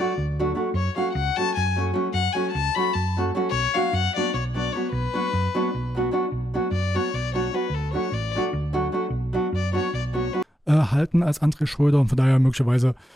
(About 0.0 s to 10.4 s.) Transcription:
Already playing: D5
0.00 F#3 A3 D4 F#4
0.18 D2
0.39 F#3 A3 D4 F#4
0.55 F#3 A3 D4 F#4
0.74 F#2 C#5
0.96 F#3 A3 C#4 F#4 F5
1.13 C#2 F#5
1.36 F#3 A3 C#4 F#4 A5
1.55 F#2 G#5
1.76 F#3 A3 C#4 F#4
1.94 F#3 A3 C#4 F#4
2.14 F#2 F#5
2.33 F#3 A3 C#4 F#4 G#5
2.51 C#2 A5
2.75 F#3 A3 C#4 F#4 B5
2.93 F#2 A5
3.17 F#3 A3 C#4 F#4
3.35 F#3 A3 C#4 F#4
3.50 B1 C#5
3.74 F#3 B3 D4 F#4 F5
3.93 F#2 F#5
4.16 F#3 B3 D4 F#4 D5
4.34 B1 C#5
4.54 F#3 B3 D4 F#4 D5
4.72 F#3 B3 D4 C#5
4.77 F#4
4.92 B1 B4
5.14 F#3 B3 D4 F#4
5.33 F#2
5.55 F#3 B3 D4 F#4
5.75 B1
5.95 F#3 B3 D4 F#4
6.11 F#3 B3 D4 F#4
6.32 B1
6.54 F#3 B3 D4 F#4
6.71 F#2 D5
6.95 F#3 B3 D4 F#4 C#5
7.14 B1 D5
7.34 F#3 B3 D4 F#4 C#5
7.53 F#3 B3 D4 F#4 B4
7.70 D2
7.74 A4
7.93 F#3 A3 D4 F#4 C#5
8.12 A1 D5
8.35 F#3 A3 D4 F#4
8.53 D2
8.73 F#3 A3 D4 F#4
8.92 F#3 A3 D4 F#4
9.10 B1
9.33 F#3 B3 D4 F#4
9.52 F#2 D5
9.73 F#3 B3 D4 F#4 C#5
9.93 B1 D5
10.13 F#3 B3 D4 F#4 C#5
10.33 F#3 B3 D4 F#4 B4

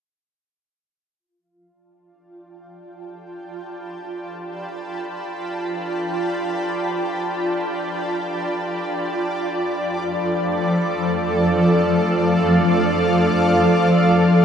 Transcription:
1.19 F4
1.63 D5 A5
1.74 G5
2.84 B5
9.02 F3
9.35 A4
10.08 F5

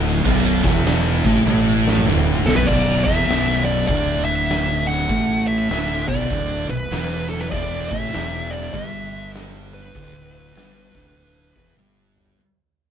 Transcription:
Already playing: D1 D2 D3
0.04 snare, open hi-hat
0.25 B0 B1 B2, kick, open hi-hat
0.64 E1 E2 E3, kick, open hi-hat
0.85 snare, open hi-hat
1.25 A1 A2 A3, kick, snare, open hi-hat
1.46 A1 A2 A3, high tom
1.88 snare
1.98 mid tom
2.07 D1 D2 D3, mid tom
2.46 B0 B1 B2 A4, snare
2.56 B4, floor tom
2.67 B0 B1 B2 D5, kick, crash
3.05 E1 E2 E3 E5, kick
3.27 B0 B1 B2, snare, open hi-hat
3.65 D5
3.87 D1 D2 D3 D5, kick, open hi-hat
4.25 E5
4.49 snare, open hi-hat
4.87 F#5, snare
5.09 A1 A2 A3, kick, open hi-hat
5.47 E5
5.70 D1 D2 D3, snare, open hi-hat
6.08 B0 B1 B2 D5, kick
6.30 D1 D2 D3, kick, open hi-hat
6.70 B0 B1 B4
6.91 E1 E2 E3, snare, open hi-hat
7.29 A4, snare
7.40 B4
7.51 E1 E2 E3 D5, kick, open hi-hat
7.89 A1 A2 A3 E5, kick
8.13 E1 E2 E3, snare, open hi-hat
8.51 D5
8.73 G1 G2 G3 E5, kick, open hi-hat
9.34 snare, open hi-hat
9.74 B4
9.95 D1 D2 D3, kick, open hi-hat
10.56 G1 G2 G3, snare, open hi-hat
10.95 D1 D2 D3, kick
11.17 open hi-hat
11.55 E1 E2 E3, kick
11.77 G1 G2 G3, high tom
12.16 mid tom
12.27 floor tom

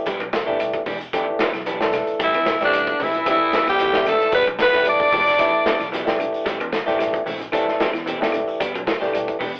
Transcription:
0.06 E1 E3 G3 B3 D4 G4, kick, closed hi-hat, shekere
0.20 B1, muted clean electric guitar stroke, closed hi-hat, high conga, claves
0.33 E3, muted clean electric guitar stroke, kick, snare, closed hi-hat, shekere
0.46 E1 E3 A3 B3 D4 G4, high conga, shekere
0.59 G3, closed hi-hat, claves, shekere
0.73 muted clean electric guitar stroke, kick, closed hi-hat
0.86 E1 E3 D4 G4, kick, open hi-hat, high conga, low conga, shekere
1.00 muted clean electric guitar stroke, closed hi-hat, shekere
1.13 D3 E3 A3 B3 D4 G4, kick, closed hi-hat, claves, shekere
1.27 muted clean electric guitar stroke
1.39 E3 B3 D4 G4, snare, closed hi-hat, high conga, shekere
1.53 B1 E3, muted clean electric guitar stroke, snare, closed hi-hat, claves, shekere
1.66 E3 B3 D4 G4 A5, closed hi-hat, high conga, shekere
1.80 E3 A3 D4 A4, muted clean electric guitar stroke, snare, closed hi-hat, high conga
1.93 D3, snare, closed hi-hat, low conga, claves, shekere
2.07 muted clean electric guitar stroke, muted fingered electric bass stroke, closed hi-hat, shekere
2.19 A1 E3 G3 A3 E4 G4, muted clean electric guitar stroke, kick, closed hi-hat, shekere
2.24 E3 E4
2.34 E2, muted clean electric guitar stroke, closed hi-hat, high conga, claves
2.46 E3, muted fingered electric bass stroke, muted clean electric guitar stroke, kick, snare, closed hi-hat, shekere
2.60 A1 E3 G3 A3 C4 D4 G4, snare, closed hi-hat, shekere
2.65 D3 D4
2.73 G3, closed hi-hat, claves, shekere
2.87 muted clean electric guitar stroke, kick, closed hi-hat
3.00 A1 E3 A3 C4 E4 G4, open hi-hat, high conga, low conga, shekere
3.13 muted clean electric guitar stroke, closed hi-hat, high conga, shekere
3.25 D3 E3 A3 C4 D4 G4, kick, closed hi-hat, low conga, claves, shekere
3.29 E4
3.40 muted clean electric guitar stroke
3.53 E3 A3 C4, muted clean electric guitar stroke, snare, closed hi-hat, high conga, shekere
3.67 E2 E3 G3 G4, muted clean electric guitar stroke, snare, closed hi-hat, claves, shekere
3.73 G4
3.79 E3 A3, muted clean electric guitar stroke, closed hi-hat, high conga, shekere
3.93 E3 A3 D4 E4, muted clean electric guitar stroke, snare
4.05 D3 A3 A4, snare, closed hi-hat, low conga, claves, shekere
4.12 A4
4.20 muted clean electric guitar stroke, muted fingered electric bass stroke, snare, shekere
4.32 E1 E3 G3 B3 D4 G4 B4, kick, closed hi-hat, shekere
4.36 B4
4.46 B1, muted clean electric guitar stroke, closed hi-hat, high conga, claves
4.59 E3 B3 B4, muted fingered electric bass stroke, muted clean electric guitar stroke, kick, snare, closed hi-hat, shekere
4.73 E1 E3 G3 A3 B3 D4 G4, snare, shekere
4.85 G3 D4 D5, closed hi-hat, claves, shekere
4.89 D5
5.00 muted clean electric guitar stroke, kick, closed hi-hat
5.12 E1 E3 B3 D4 G4, kick, open hi-hat, high conga, low conga, shekere
5.25 muted clean electric guitar stroke, snare, closed hi-hat, high conga, shekere
5.38 D3 E3 A3 B3 D4 E4 G4, muted clean electric guitar stroke, kick, closed hi-hat, claves, shekere
5.53 muted clean electric guitar stroke
5.65 E3 B3 D4 G4, snare, closed hi-hat, high conga, shekere
5.80 B1 E3, muted clean electric guitar stroke, snare, closed hi-hat, claves, shekere
5.92 E3 B3 D4 G4, snare, closed hi-hat, high conga, shekere
6.05 E3 A3 D4 G4, muted clean electric guitar stroke, snare, closed hi-hat, high conga
6.19 D3, closed hi-hat, low conga, claves, shekere
6.33 muted clean electric guitar stroke, muted fingered electric bass stroke, closed hi-hat, shekere
6.45 A1 E3 G3 A3 C4 G4, kick, snare, closed hi-hat, shekere
6.60 E2, muted clean electric guitar stroke, closed hi-hat, high conga, claves
6.72 E3, muted clean electric guitar stroke, muted fingered electric bass stroke, kick, snare, closed hi-hat, shekere
6.86 A1 E3 G3 A3 C4 D4 G4, snare, closed hi-hat, shekere
6.99 G3, snare, closed hi-hat, claves, shekere
7.13 muted clean electric guitar stroke, kick, closed hi-hat
7.26 A1 E3 A3 C4, open hi-hat, high conga, low conga, shekere
7.40 muted clean electric guitar stroke, closed hi-hat, high conga, shekere
7.52 D3 E3 A3 C4 D4 G4 A4, kick, closed hi-hat, claves, shekere
7.68 muted clean electric guitar stroke, snare
7.80 E3 A3 C4 G4, snare, closed hi-hat, high conga, shekere
7.93 E2 E3, muted clean electric guitar stroke, snare, closed hi-hat, claves, shekere
8.06 E3 A3 C4 G4, closed hi-hat, high conga, shekere
8.20 E3 A3 D4 G4, muted clean electric guitar stroke, snare, high conga
8.32 D3, closed hi-hat, low conga, claves, shekere
8.48 muted clean electric guitar stroke, muted fingered electric bass stroke, shekere
8.60 E1 G3 B3 D4 G4, kick, closed hi-hat, shekere
8.74 B1, muted clean electric guitar stroke, closed hi-hat, high conga, claves
8.86 E3, muted clean electric guitar stroke, muted fingered electric bass stroke, kick, snare, closed hi-hat, shekere
9.00 E1 E3 G3 A3 D4 G4, snare, shekere
9.13 G3, closed hi-hat, claves, shekere
9.27 muted clean electric guitar stroke, kick, closed hi-hat
9.39 E1 E3 B3 D4 G4, kick, open hi-hat, high conga, low conga, shekere
9.54 muted clean electric guitar stroke, closed hi-hat, shekere

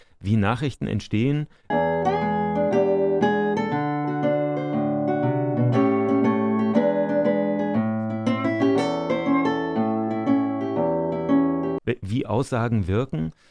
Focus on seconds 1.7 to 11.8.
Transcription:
Already playing: G#4
1.72 E2
2.05 G#4
2.21 G#3
2.55 D4
2.71 E2 G4
3.21 G#3 G#4
3.57 A4
3.72 D3
4.07 F#4
4.23 D4 C5
4.57 C5
4.73 A2
5.08 F#4
5.23 C3
5.57 B2
5.72 A2 A3 C#4 G4 C#5
6.08 C#4
6.24 A3 C#5
6.59 G4
6.74 E2 G#3 D4 G#4 B4
7.09 D4
7.25 G#3 B4
7.59 G#4
7.74 A2
8.10 E4
8.26 C4
8.44 E4
8.60 C#4 G4
8.75 E2 A4
9.10 E4 C5
9.26 C#4
9.45 A4
9.76 A2
10.11 E4
10.26 C#4 E4
10.61 G4
10.76 E2
11.12 E4
11.29 C#4
11.63 G4

